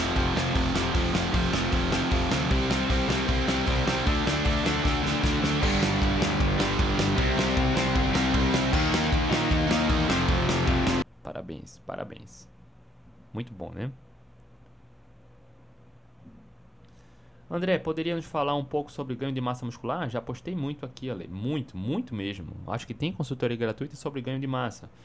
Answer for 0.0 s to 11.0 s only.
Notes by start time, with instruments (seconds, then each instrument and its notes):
Already playing: overdriven electric guitar F2 C3 F3
0.15 picked electric bass F1, overdriven electric guitar F2 C3 F3, kick, open hi-hat
0.35 picked electric bass F1, overdriven electric guitar F2 C3 F3, snare
0.54 picked electric bass F1, overdriven electric guitar F2 C3 F3, kick, open hi-hat
0.74 picked electric bass F1, overdriven electric guitar F2 C3 F3, snare
0.94 picked electric bass F1, overdriven electric guitar F2 C3 F3, kick, open hi-hat
1.14 picked electric bass F1, overdriven electric guitar F2 C3 F3, snare
1.33 picked electric bass F1, overdriven electric guitar F2 C3 F3, kick, open hi-hat
1.52 picked electric bass F1, overdriven electric guitar F2 C3 F3, snare
1.72 picked electric bass F1, overdriven electric guitar F2 C3 F3, kick, open hi-hat
1.92 overdriven electric guitar F2 C3 F3, snare
2.11 picked electric bass F1, overdriven electric guitar F2 C3 F3, kick, open hi-hat
2.30 picked electric bass D2, overdriven electric guitar F2 C3 F3, snare
2.51 picked electric bass C2, overdriven electric guitar C3 G3 C4, kick, open hi-hat
2.70 picked electric bass C2, overdriven electric guitar C3 G3 C4, snare
2.90 picked electric bass C2, overdriven electric guitar C3 G3 C4, kick, open hi-hat
3.08 picked electric bass C2, overdriven electric guitar C3 G3 C4, snare
3.28 picked electric bass C2, overdriven electric guitar C3 G3 C4, kick, open hi-hat
3.48 picked electric bass C2, overdriven electric guitar C3 G3 C4, snare
3.66 picked electric bass C2, overdriven electric guitar C3 G3 C4, kick, open hi-hat
3.87 picked electric bass C2, overdriven electric guitar C3 G3 C4, snare
4.06 picked electric bass D2, overdriven electric guitar D3 A3 D4, kick, open hi-hat
4.26 picked electric bass D2, overdriven electric guitar D3 A3 D4, snare
4.45 picked electric bass D2, overdriven electric guitar D3 A3 D4, kick, open hi-hat
4.65 picked electric bass D2, overdriven electric guitar D3 A3 D4, snare
4.84 picked electric bass D2, overdriven electric guitar D3 A3 D4, kick, snare
5.03 overdriven electric guitar D3 A3 D4, snare
5.23 picked electric bass D2, overdriven electric guitar D3 A3 D4, kick, snare
5.42 picked electric bass D2, overdriven electric guitar D3 A3 D4, snare
5.60 picked electric bass G1, overdriven electric guitar G2 D3 G3, kick, crash
5.81 picked electric bass G1, snare
6.02 picked electric bass G1, kick, ride
6.17 picked electric bass D2, overdriven electric guitar G2 D3 G3
6.22 snare
6.40 picked electric bass G1, kick, ride
6.58 picked electric bass G1, overdriven electric guitar G2 D3 G3, snare
6.78 picked electric bass G1, overdriven electric guitar G2 D3 G3, kick, ride
6.98 picked electric bass G1, snare
7.16 picked electric bass C2, overdriven electric guitar C3 G3 C4, kick, ride
7.37 picked electric bass C2, snare
7.57 picked electric bass C2, kick, ride
7.74 picked electric bass C2, overdriven electric guitar C3 G3 C4, snare
7.96 picked electric bass G1, kick, ride
8.13 picked electric bass C2, overdriven electric guitar C3 G3 C4, snare
8.33 picked electric bass C2, overdriven electric guitar C3 G3 C4, kick, ride
8.53 picked electric bass C2, snare
8.72 picked electric bass D#2, overdriven electric guitar D#3 A#3 D#4, kick, crash
8.92 picked electric bass D#2, snare
9.12 picked electric bass D#2, kick, ride
9.29 picked electric bass A#2, overdriven electric guitar D#3 A#3 D#4, snare
9.51 picked electric bass D#2, kick, ride
9.67 picked electric bass D#2, overdriven electric guitar D#3 A#3 D#4, snare
9.88 picked electric bass E2, overdriven electric guitar D#3 A#3 D#4, kick, ride
10.08 picked electric bass F1, overdriven electric guitar F2 C3 F3, snare
10.28 picked electric bass F1, kick, ride
10.48 picked electric bass F1, snare
10.65 picked electric bass F1, overdriven electric guitar F2 C3 F3, kick, ride
10.86 picked electric bass F1, snare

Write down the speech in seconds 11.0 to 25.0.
Parabéns, parabéns. Muito bom, né? André, poderia nos falar um pouco sobre ganho de massa muscular? Já postei muito aqui, Ale. Muito, muito mesmo. Acho que tem consultoria gratuita sobre ganho de massa.